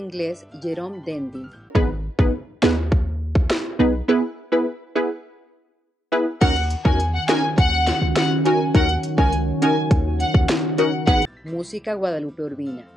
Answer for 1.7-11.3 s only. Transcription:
1.75 808-style bass G#1, synth stab B3 D#4 G#4 B4, kick
2.19 808-style bass G#1, synth stab B3 D#4 G#4 B4, kick
2.62 808-style bass D#2, synth stab B3 D#4 G#4 B4, snare
2.92 kick
3.35 kick
3.50 snare
3.79 808-style bass B1, synth stab B3 D#4 G#4 B4
4.08 synth stab B3 E4 G#4 B4
4.52 synth stab B3 E4 G#4 B4
4.96 synth stab B3 E4 G#4 B4
6.12 synth stab B3 E4 G#4 B4
6.41 808-style bass D#2, ambient pad D#3 C#4 F#4, synth stab C#4 D#4 F#4 A#4, violin section F#5, kick, closed hi-hat, crash
6.56 closed hi-hat
6.70 closed hi-hat
6.85 808-style bass E2, synth stab C#4 D#4 F#4 A#4, violin section G#5, kick
7.00 closed hi-hat
7.14 violin section F#5
7.29 synth stab C#4 D#4 F#4 A#4, violin section G#5, snare, closed hi-hat
7.58 808-style bass D#2, violin section F#5, kick, closed hi-hat
7.87 snare, closed hi-hat
8.02 808-style bass C#2
8.16 violin section F#5, snare, closed hi-hat
8.45 synth stab C#4 D#4 F#4 A#4, violin section G#5, closed hi-hat
8.74 808-style bass D#2, synth stab C#4 D#4 F#4 A#4, violin section F#5, kick, closed hi-hat
8.89 closed hi-hat
9.03 closed hi-hat
9.18 808-style bass C#2, synth stab C#4 D#4 F#4 A#4, violin section G#5, kick
9.32 closed hi-hat
9.62 synth stab C#4 D#4 F#4 A#4, violin section G#5, closed hi-hat
9.91 808-style bass D#2, kick, closed hi-hat
10.20 violin section F#5, closed hi-hat
10.34 808-style bass D#2, kick
10.49 snare, closed hi-hat
10.78 synth stab C#4 D#4 F#4 A#4, violin section F#5, closed hi-hat
11.07 808-style bass G#1, ambient pad D#3 B3 G#4, synth stab B3 D#4 G#4 B4, violin section F#5, kick, closed hi-hat
11.22 closed hi-hat

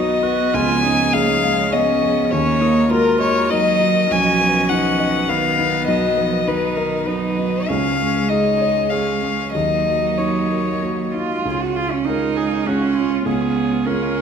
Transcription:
Already playing: felt piano B1 F#3 F#4 B4 D#5, string section D#3 B4 D#5, cello B3, viola D#4, violin D#5
0.23 viola F#4, felt piano B4
0.53 felt piano C#2, string section F3 G#4 C#5, viola F4, violin G#5
0.84 felt piano C#4, viola D#4
1.13 cello A#3, felt piano G#4, violin F5
1.43 cello G#3, felt piano F5
1.72 cello B3, viola C#4, felt piano C#5, violin D#5
2.03 felt piano G#4
2.31 felt piano D#2, string section D#3 A#4 D#5, cello A#3, viola C#4, violin C#5
2.61 felt piano A#3, viola D#4
2.90 cello G#3, viola F4, felt piano F#4, violin A#4
3.20 violin C#5, felt piano D#5
3.50 cello F#3, viola D#4, felt piano A#4, violin D#5
3.80 felt piano F#4
4.11 felt piano B1, cello F3, string section B3, viola C#4, violin G#5
4.41 felt piano B3
4.69 felt piano D#4, violin F#5
5.00 felt piano D#5
5.28 cello D#3, viola B3, felt piano B4, violin F5
5.59 felt piano D#4
5.87 felt piano B1, cello F#3, violin D#5
6.17 cello F3, felt piano B3
6.47 cello D#3, viola D#4, felt piano D#4, violin B4
6.76 violin A#4, felt piano D#5
7.06 cello F#3, viola D#4, violin B4, felt piano B4
7.38 felt piano D#4
7.68 felt piano C#2, cello G#3, string section G#3 G#4 C#5, viola C#4, violin F5
8.00 felt piano G#3, viola C#4
8.29 cello G#3, viola D#4, felt piano G#4, violin D#5
8.61 felt piano C#5
8.90 viola C#4, felt piano G#4, violin F5
9.23 felt piano C#4
9.52 felt piano D#2, string section F#3 A#3 D#5, cello F#3, viola D#4, violin D#5
9.86 felt piano F#3
10.18 felt piano D#4, violin C#5
10.51 felt piano A#4
10.82 felt piano F#4
11.14 felt piano D#4, cello F4
11.45 felt piano C#2, string section G#3 C#5 F5, violin G#4
11.60 violin F4, cello F#4
11.76 cello F4, violin G#4
11.91 cello C#4, violin F4
12.05 felt piano G#3 C#4 F4, cello D#4, violin G#4, viola A#4
12.23 violin F4
12.37 viola G#4, violin G#4
12.53 violin F4
12.66 felt piano G#3 C#4 F4, cello C#4, viola F#4, violin G#4
12.81 violin F4
12.95 viola F4, violin G#4
13.10 violin F4
13.25 felt piano C#2, cello B3, viola G#4, violin G#4
13.41 violin F4
13.56 violin G#4
13.71 violin F4
13.86 felt piano G#3 C#4 F4, cello C#4, violin G#4, viola A#4
14.02 violin F4
14.17 violin G#4

